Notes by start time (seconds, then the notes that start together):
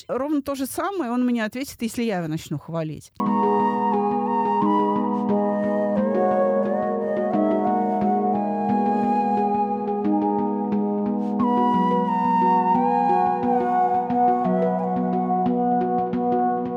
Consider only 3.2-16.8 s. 3.26 G#3 B3 A#5
3.43 G#4
3.60 B3
3.92 G#4 G#5
4.11 B3
4.27 A#5
4.45 G#4
4.62 G#3 D#4 C#6
4.66 B5
4.79 G#4
4.96 B3
5.29 G#3 G#4 D#5
5.64 B3
5.96 G#3 A#3 C#5
6.15 F#4
6.31 A#3
6.63 F#4 D#5
6.82 A#3
6.99 D#5
7.17 F#4
7.31 G#3 D#4 F#5
7.35 E5
7.51 F#4
7.65 A#3 F#5
8.01 G#3 F#4
8.33 A#3 G#5
8.69 G#3 B3
8.86 G#4
9.03 B3
9.37 G#4
9.54 B3
9.87 G#4
10.04 G#3 D#4
10.22 G#4
10.39 B3
10.72 G#3 G#4
11.06 B3
11.39 B3 C#6
11.44 B5
11.57 F#4
11.74 F#3 B3
11.91 B4
12.08 A#5
12.24 B3
12.42 F#4
12.75 B3 G#5
13.09 F#4
13.26 B3
13.43 B3 F#5
13.60 F#4
13.94 B3
14.10 B3 F#5
14.28 F#4
14.45 F#3 B3 E5
14.62 B4
14.79 G#5
14.84 F#5
14.96 B3
15.13 F#4
15.46 B3
15.81 F#4
15.98 B3
16.13 B3
16.32 F#4
16.65 B3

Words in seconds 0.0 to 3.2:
Ровно то же самое он мне ответит, если я его начну хвалить.